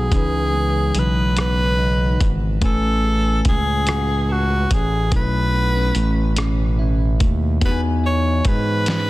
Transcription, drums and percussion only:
0.12 kick, closed hi-hat
0.95 closed hi-hat
1.37 cross-stick, closed hi-hat
2.20 kick, closed hi-hat
2.62 kick, closed hi-hat
3.45 kick, closed hi-hat
3.87 cross-stick, closed hi-hat
4.71 kick, closed hi-hat
5.12 kick, closed hi-hat
5.95 closed hi-hat
6.36 cross-stick, closed hi-hat
7.20 kick, closed hi-hat
7.61 kick, closed hi-hat
8.45 kick, closed hi-hat
8.86 snare, closed hi-hat

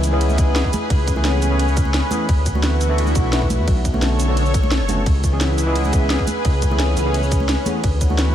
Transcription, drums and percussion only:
0.04 open hi-hat, shaker
0.21 closed hi-hat, ride
0.30 high conga, shaker
0.38 kick, closed hi-hat, shaker
0.56 snare, closed hi-hat, ride
0.64 kick
0.73 open hi-hat, high conga, shaker
0.90 kick, closed hi-hat, ride
1.08 kick, closed hi-hat, shaker
1.16 high conga
1.25 snare, closed hi-hat, ride
1.42 open hi-hat, shaker
1.59 closed hi-hat, ride
1.68 shaker
1.77 kick, closed hi-hat, shaker
1.85 high conga
1.94 snare, closed hi-hat, ride
2.11 open hi-hat, high conga, shaker
2.29 kick, closed hi-hat, ride
2.46 kick, closed hi-hat, shaker
2.55 high conga
2.63 snare, closed hi-hat, ride
2.81 open hi-hat, shaker
2.98 closed hi-hat, ride
3.07 high conga, shaker
3.15 kick, closed hi-hat, shaker
3.33 snare, closed hi-hat, ride
3.42 kick
3.50 open hi-hat, high conga, shaker
3.68 kick, closed hi-hat, ride
3.85 kick, closed hi-hat, shaker
3.94 high conga
4.02 snare, closed hi-hat, ride
4.20 open hi-hat, shaker
4.37 closed hi-hat, ride
4.46 shaker
4.54 kick, closed hi-hat, shaker
4.63 high conga
4.71 snare, closed hi-hat, ride
4.89 open hi-hat, high conga, shaker
5.06 kick, closed hi-hat, ride
5.24 kick, closed hi-hat, shaker
5.41 snare, closed hi-hat, ride
5.58 open hi-hat, shaker
5.76 closed hi-hat, ride
5.84 high conga, shaker
5.93 kick, closed hi-hat, shaker
6.10 snare, closed hi-hat, ride
6.19 kick
6.27 open hi-hat, high conga, shaker
6.45 kick, closed hi-hat, ride
6.62 kick, closed hi-hat, shaker
6.71 high conga
6.80 snare, closed hi-hat, ride
6.97 open hi-hat, shaker
7.14 closed hi-hat, ride
7.23 shaker
7.32 kick, closed hi-hat, shaker
7.40 high conga
7.49 snare, closed hi-hat, ride
7.66 open hi-hat, high conga, shaker
7.84 kick, closed hi-hat, ride
8.01 kick, closed hi-hat, shaker
8.10 high conga
8.18 snare, closed hi-hat, ride

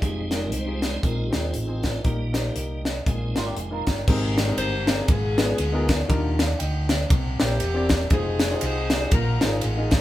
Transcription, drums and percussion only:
0.02 kick, closed hi-hat
0.31 snare, closed hi-hat
0.52 closed hi-hat
0.82 snare, closed hi-hat
1.03 kick, closed hi-hat
1.33 snare, closed hi-hat
1.54 closed hi-hat
1.83 kick, snare, closed hi-hat
2.04 kick, closed hi-hat
2.34 snare, closed hi-hat
2.56 closed hi-hat
2.85 snare, closed hi-hat
3.06 kick, closed hi-hat
3.36 snare, closed hi-hat
3.57 closed hi-hat
3.87 kick, snare, closed hi-hat
4.07 kick, crash
4.38 snare, ride bell
4.58 ride bell
4.87 snare, ride bell
5.08 kick, ride bell
5.38 snare, ride bell
5.58 ride bell
5.89 kick, snare, ride bell
6.10 kick, ride bell
6.39 snare, ride bell
6.60 ride bell
6.89 snare, ride bell
7.10 kick, ride bell
7.40 snare, ride bell
7.60 ride bell
7.89 kick, snare, ride bell
8.10 kick, ride bell
8.39 snare, ride bell
8.61 ride bell
8.90 snare, ride bell
9.11 kick, ride bell
9.41 snare, ride bell
9.61 ride bell
9.91 kick, snare, ride bell

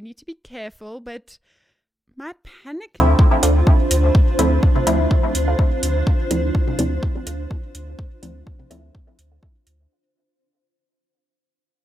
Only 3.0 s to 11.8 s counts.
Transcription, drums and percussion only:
3.19 kick
3.43 closed hi-hat
3.67 kick
3.91 closed hi-hat
4.15 kick
4.39 closed hi-hat, low woodblock
4.63 kick
4.76 mid tom
4.87 closed hi-hat, low woodblock
5.11 kick
5.35 closed hi-hat
5.59 kick
5.83 closed hi-hat
6.07 kick
6.31 closed hi-hat, low woodblock
6.55 kick
6.68 mid tom
6.79 closed hi-hat, mid tom, low woodblock
7.03 kick
7.27 closed hi-hat
7.51 kick
7.75 closed hi-hat
7.99 kick
8.23 closed hi-hat, low woodblock
8.47 kick
8.60 mid tom
8.71 closed hi-hat, low woodblock
8.95 kick
9.19 closed hi-hat
9.43 kick
9.67 closed hi-hat

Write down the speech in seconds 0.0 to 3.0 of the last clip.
need to be careful, but my panic